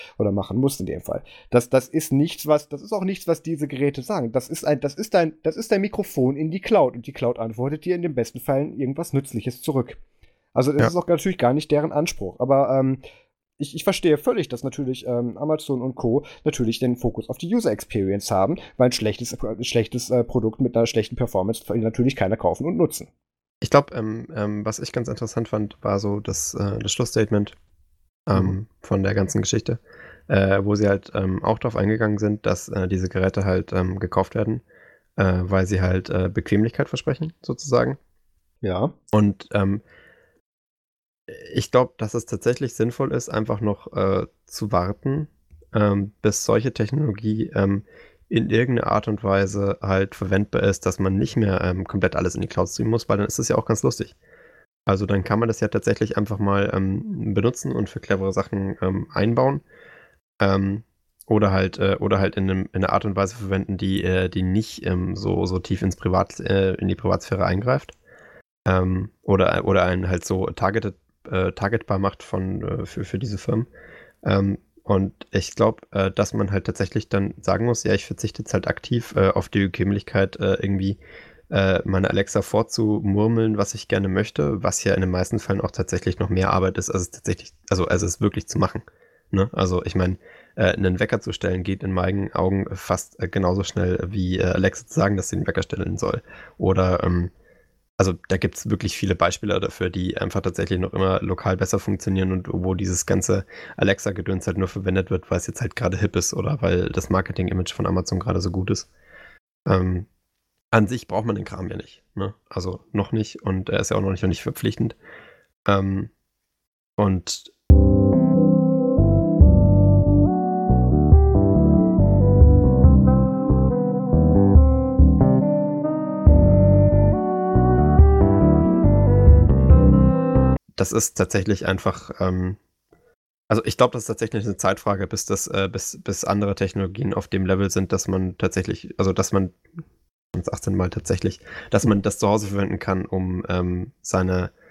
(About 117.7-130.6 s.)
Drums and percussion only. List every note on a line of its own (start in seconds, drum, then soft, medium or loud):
117.70 kick loud
119.40 kick loud
121.12 kick loud
122.41 kick loud
122.84 kick loud
124.55 kick loud
124.99 kick medium
126.27 kick loud
127.99 kick loud
129.27 kick medium
129.70 kick loud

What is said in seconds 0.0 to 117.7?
Oder machen musst in dem Fall. Das, das ist nichts, was, das ist auch nichts, was diese Geräte sagen. Das ist ein, das ist dein, das ist dein Mikrofon in die Cloud und die Cloud antwortet dir in den besten Fällen irgendwas Nützliches zurück. Also das ja. ist auch natürlich gar nicht deren Anspruch. Aber ähm, ich, ich, verstehe völlig, dass natürlich ähm, Amazon und Co. natürlich den Fokus auf die User Experience haben, weil ein schlechtes, ein schlechtes äh, Produkt mit einer schlechten Performance natürlich keiner kaufen und nutzen. Ich glaube, ähm, ähm, was ich ganz interessant fand, war so das, äh, das Schlussstatement ähm, mhm. von der ganzen Geschichte, äh, wo sie halt ähm, auch darauf eingegangen sind, dass äh, diese Geräte halt ähm, gekauft werden, äh, weil sie halt äh, Bequemlichkeit versprechen, sozusagen. Ja. Und ähm, ich glaube, dass es tatsächlich sinnvoll ist, einfach noch äh, zu warten, ähm, bis solche Technologie ähm, in irgendeiner Art und Weise halt verwendbar ist, dass man nicht mehr ähm, komplett alles in die Cloud streamen muss, weil dann ist es ja auch ganz lustig. Also dann kann man das ja tatsächlich einfach mal ähm, benutzen und für clevere Sachen ähm, einbauen. Ähm, oder halt, äh, oder halt in, einem, in, einer Art und Weise verwenden, die, äh, die nicht ähm, so, so tief ins Privat, äh, in die Privatsphäre eingreift. Ähm, oder, oder einen halt so targeted, äh, targetbar macht von, äh, für, für diese Firmen. Ähm, und ich glaube, äh, dass man halt tatsächlich dann sagen muss, ja, ich verzichte jetzt halt aktiv äh, auf die Bequemlichkeit, äh, irgendwie äh, meine Alexa vorzumurmeln, was ich gerne möchte, was ja in den meisten Fällen auch tatsächlich noch mehr Arbeit ist, als es tatsächlich, also als es wirklich zu machen. Ne? Also ich meine, einen Wecker zu stellen geht in meinen Augen fast genauso schnell wie Alexa zu sagen, dass sie den Wecker stellen soll. Oder ähm, also da gibt es wirklich viele Beispiele dafür, die einfach tatsächlich noch immer lokal besser funktionieren und wo dieses ganze Alexa-Gedöns halt nur verwendet wird, weil es jetzt halt gerade hip ist oder weil das Marketing-Image von Amazon gerade so gut ist. Ähm, an sich braucht man den Kram ja nicht. Ne? Also noch nicht und er ist ja auch noch nicht, noch nicht verpflichtend. Ähm, und